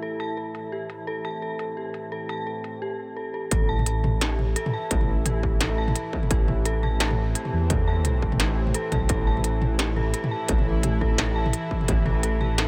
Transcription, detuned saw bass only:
3.51 A1
4.91 A1
6.31 A1
7.53 E2
8.22 A1
8.92 B1
9.10 A1
10.49 A1
11.89 A1

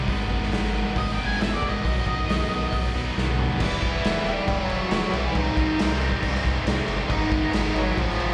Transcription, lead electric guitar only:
0.98 D#5
1.12 G5
1.25 G#5
1.40 E5
1.54 D5
1.69 D#5
3.62 E3 E4
4.28 G3 G4
4.49 F#3 G4
4.60 F#4
5.16 E3 E4
5.36 D#4 D#5
7.10 D#4 D#5
7.76 F#3 F#4
7.98 F3 F4

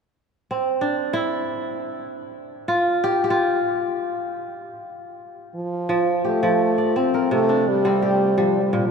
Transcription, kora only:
0.51 C4
0.81 D4
1.13 E4
2.68 F4
3.04 G4
3.24 G4
3.30 F4
5.89 F3
6.25 G4
6.43 F3
6.78 D5
6.96 C4
7.14 A#4
7.31 C3
7.49 D4
7.85 G3 C4
8.02 G4
8.38 G3
8.73 A#2

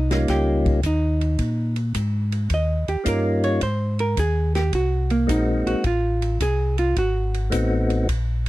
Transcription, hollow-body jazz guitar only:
Already playing: D#4
0.30 G4
0.86 D#4
2.54 D#5
2.89 G4
3.08 A#4
3.44 C#5
3.63 C5
4.00 A#4
4.19 G#4
4.55 G4
4.75 F#4
5.11 A#3
5.30 D#4
5.67 F#4
5.87 F4
6.42 G#4
6.79 F4
6.98 F#4

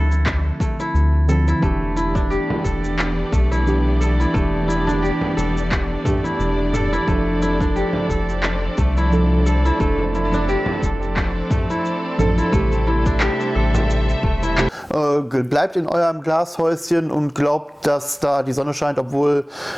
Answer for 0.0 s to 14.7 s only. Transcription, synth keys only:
Already playing: D3 F3 C4
1.27 D3 F3 C4
1.60 E3 D4
1.64 G4
3.66 E3 D4 G4
4.33 E3 D4 G4
6.04 E3 D4 G4
7.07 F3 D4 A4
9.11 F3 D4 A4
9.78 F3 D4
9.82 A4
12.18 F3 D4 A4
12.52 C3 A3 G4
14.57 C3 A3 G4

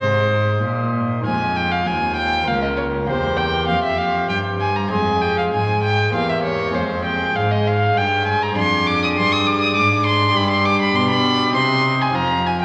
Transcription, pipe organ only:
Already playing: D#4 C5
0.00 G#2
0.63 A#2
1.22 G#3 F4 C5
1.26 F2
1.88 D#2
2.44 A#3 F4 A#4
2.49 C#2
3.05 A#3 G4 C5
3.10 E2
3.70 F2
4.31 G2
4.89 G#3 G#4 C5
4.94 F2
5.54 G#2
6.10 A#3 G4 C5
6.15 E2
6.71 G#3 G#4 C5
6.76 F2
7.36 G#2
7.98 G2
8.53 D4 G#4 D5
8.58 F2
9.16 G2
9.75 G#2
10.30 D4 G4 D5
10.34 G2
10.95 B2
11.50 D#4 G4 C5
11.54 C3
12.11 C4 F4 C5
12.15 F2

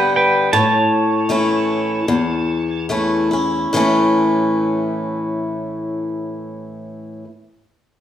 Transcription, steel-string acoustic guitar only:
Already playing: D3 G3 B3 G4
0.53 A2
1.29 E3 A3 C#4 E4
2.08 E2
2.89 E3 A3 C#4 E4
3.31 C#4 E4
3.73 A2 E3 A3 C#4 E4

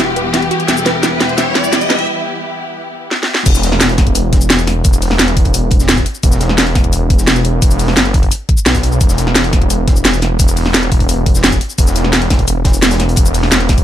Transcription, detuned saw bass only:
Already playing: E1
0.68 E1
3.46 E1
4.85 E1
5.19 E1
6.23 E1
7.62 E1
7.97 F#1
8.66 B1
9.01 E1
10.40 E1
10.74 E1
11.78 E1
13.17 E1
13.52 E1

